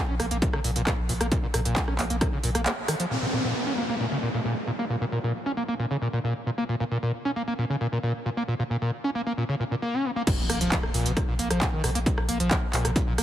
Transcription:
0.09 A#1 C#4
0.20 A#1 A#3, cross-stick, open hi-hat
0.31 A#1 A#3, closed hi-hat
0.42 A#2, kick, closed hi-hat
0.53 A#1 C#3, cross-stick
0.64 A#1 A#2, open hi-hat
0.76 A#1 A#2, closed hi-hat
0.87 A#2, kick, cross-stick, clap, closed hi-hat
0.98 A#1
1.09 A#1 A#2, open hi-hat
1.21 A#1 A#3, cross-stick, closed hi-hat
1.32 A#2, kick, closed hi-hat
1.43 A#1 A#2
1.54 A#1 A#2, cross-stick, open hi-hat
1.65 A#1 A#2, closed hi-hat
1.76 kick, clap, closed hi-hat
1.88 A#1 C#4, cross-stick
1.99 A#1 A#3, clap, open hi-hat
2.10 A#1 A#3, closed hi-hat
2.21 A#2, kick, cross-stick, closed hi-hat
2.33 A#1 C#3
2.43 A#1 A#2, open hi-hat
2.55 A#1 A#3, cross-stick, closed hi-hat
2.66 A#3, clap, closed hi-hat
2.88 D#3, cross-stick, open hi-hat
3.00 F3, closed hi-hat
3.11 A#2, downlifter
3.22 A#2
3.33 A#2
3.44 A#2
3.67 C#4
3.78 A#3
3.89 A#3
4.00 A#2
4.12 C#3
4.23 A#2
4.34 A#2
4.45 A#2
4.67 A#2
4.79 A#3
4.90 A#2
5.01 A#2
5.12 A#2
5.24 A#2
5.46 C#4
5.57 A#3
5.68 A#3
5.79 A#2
5.91 C#3
6.02 A#2
6.13 A#2
6.24 A#2
6.46 A#2
6.58 A#3
6.69 A#2
6.80 A#2
6.91 A#2
7.03 A#2
7.25 C#4
7.36 A#3
7.47 A#3
7.59 A#2
7.70 C#3
7.81 A#2
7.92 A#2
8.03 A#2
8.26 A#2
8.37 A#3
8.48 A#2
8.59 A#2
8.70 A#2
8.82 A#2
9.04 C#4
9.15 A#3
9.27 A#3
9.38 A#2
9.49 C#3
9.60 A#2
9.71 A#2
9.82 A#3
9.94 C#4
10.05 A#3
10.16 A#3
10.27 A#2, kick, closed hi-hat, crash, impact
10.39 A#1
10.49 A#1 A#3, cross-stick, open hi-hat
10.61 A#1 F3, closed hi-hat
10.72 F3, kick, clap, closed hi-hat
10.83 A#1, cross-stick
10.94 A#1 A#2, open hi-hat
11.06 A#1 B2, closed hi-hat
11.17 A#2, kick, cross-stick, closed hi-hat
11.28 A#1 A#2
11.39 A#1 A#3, open hi-hat
11.50 A#1 F3, cross-stick, closed hi-hat
11.61 A#2, kick, clap, closed hi-hat
11.73 A#1 D#3
11.84 A#1 B2, cross-stick, open hi-hat
11.95 A#1 A#3, closed hi-hat
12.06 A#2, kick, closed hi-hat
12.18 A#1, cross-stick
12.29 A#1 A#3, open hi-hat
12.40 A#1 F3, closed hi-hat
12.51 F3, kick, cross-stick, clap, closed hi-hat
12.62 A#1
12.73 A#1 A#2, clap, open hi-hat
12.85 A#1 B2, cross-stick, closed hi-hat
12.96 A#2, kick, closed hi-hat
13.07 A#1 A#2
13.18 A#1 A#3, cross-stick, open hi-hat

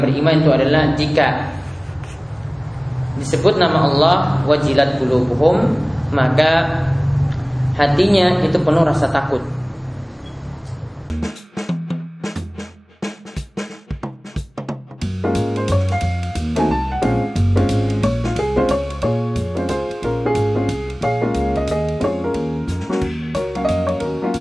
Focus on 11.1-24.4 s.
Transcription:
Already playing: D#2
11.22 snare
11.35 hi-hat pedal
11.57 snare
11.69 high tom
11.90 high tom
12.24 snare
12.35 floor tom, hi-hat pedal
12.58 snare
13.02 snare
13.25 snare
13.36 kick, hi-hat pedal
13.57 snare
13.70 snare
13.91 kick
14.03 mid tom
14.24 snare
14.36 kick, hi-hat pedal
14.57 mid tom
14.69 mid tom
14.91 mid tom
15.01 F#2, kick, ride
15.24 G#3 A#3 C#4 F4
15.35 G#2, kick, hi-hat pedal, ride
15.56 C5, ride
15.68 F#2, kick, hi-hat pedal, ride
15.72 C#5
15.79 snare
15.88 F5, snare, ride
16.01 F2, kick, ride
16.23 ride
16.35 D#2, kick, hi-hat pedal, ride
16.56 A3 C4 D#4 F#4 G#5, ride
16.69 C2 A5, kick
16.92 F#5
17.02 A#1 G#3 C4 C#4 F4 F5, kick, ride
17.24 muted upright bass stroke
17.35 F#1, kick, hi-hat pedal, ride
17.56 G#3 C4 C#4 F4, ride
17.69 G#1, kick, hi-hat pedal, ride
17.90 ride
18.02 A#1 C#5, kick, ride
18.24 F4, snare
18.36 C2 G#4, kick, snare, ride
18.56 G#3 C4 C#4 F4 C5, kick
18.69 C#2 C#5, kick, hi-hat pedal, ride
18.90 ride
19.02 A#2 F4 G#4 C#5, kick, ride
19.35 F2, kick, hi-hat pedal, ride
19.55 G#3 C4 C#4 F4 C5, ride
19.68 C#2 F4 G#4 C5, kick, hi-hat pedal, ride
19.89 muted upright bass stroke, ride
20.02 A#1 C#4 F4 A#4, kick, ride
20.25 C#4 F4 G#4
20.35 G#1, kick, hi-hat pedal, ride
20.55 G#3 C4 C#4 F4
20.69 C2, kick, hi-hat pedal, ride
20.90 ride
21.01 A#1 G#4 C#5 F5, kick, ride
21.21 G#3 A#3 C#4 F4
21.34 C#2, kick, hi-hat pedal, ride
21.55 D#5, kick, ride
21.67 D#2 G#4 D#5, kick, hi-hat pedal, ride
21.88 ride
22.00 F2 G#3 C4 C#4 F4, kick, ride
22.04 F4 G#4 C#5
22.24 C#4 F4 A#4
22.34 D#2, kick, ride
22.67 F2, snare, hi-hat pedal
22.80 snare
22.88 F#3 A#3 C#4 F#4, muted upright bass stroke, snare
23.01 D#2, kick, crash
23.35 C#2 F#4 A#4 C#5, kick, hi-hat pedal, ride
23.55 F#3 A#3 C#4 F5, ride
23.65 F2 D#5, kick, hi-hat pedal, ride
23.87 C#5, ride
24.00 D#2 F#4 A#4, kick, ride
24.04 C#4
24.22 F#3 A#3 C#4 F4, muted upright bass stroke
24.34 C#2, kick, hi-hat pedal, ride

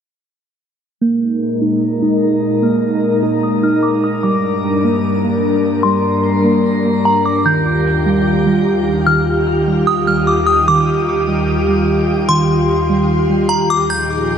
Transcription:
1.01 A#2 G#3 A#3 D#4 A#4 G6
1.61 D#4
2.02 D#4
2.62 A#3 F6
3.23 D#4
3.43 D#6
3.63 D#4 F6
3.83 D6
4.04 D#6
4.23 G2 G3 D4 A#4 D6
4.84 A#3
5.24 A#3
5.83 G3 C6
6.44 A#3
6.85 A#3
7.05 A#5
7.26 D6
7.46 D#2 D#3 F4 G4 G6
8.06 G3
8.47 G3
9.07 D#3 F6
9.67 G3
9.87 D#6
10.07 G3 F6
10.27 D6
10.47 D#6
10.68 D#3 D6
11.28 G3
11.68 G3
12.29 D#3 C6
12.90 G3
13.30 G3
13.49 A#5
13.70 D6
13.90 A#2 F3 D#4 G#4 G6

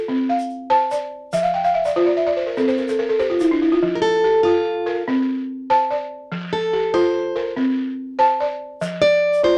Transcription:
Already playing: A4
0.08 C4
0.29 F5
0.39 shaker
0.50 shaker
0.70 C5 A5
0.91 D5, shaker
1.33 F3 E5, shaker
1.43 F5
1.54 G5
1.64 F5, shaker
1.74 E5
1.85 D5, shaker
1.96 F4 C5
2.06 D5
2.17 E5
2.27 D5
2.37 C5
2.47 A#4
2.57 C4 A4, shaker
2.68 C5, shaker
2.77 A#4, shaker
2.88 A4, shaker
2.99 A#4
3.09 A4
3.19 G4 C5, shaker
3.30 F4
3.40 E4, shaker
3.51 D4
3.62 E4
3.72 F4
3.83 F3
3.95 A#4
4.02 A4
4.24 G4
4.43 F4
4.86 A#4
5.08 C4
5.70 C5 A5
5.91 D5
6.32 F3
6.53 A4
6.73 G4
6.94 F4 C5
7.36 A#4
7.57 C4
8.19 C5 A5
8.40 D5
8.81 F3, shaker
9.02 D5
9.33 shaker
9.43 F4 C5

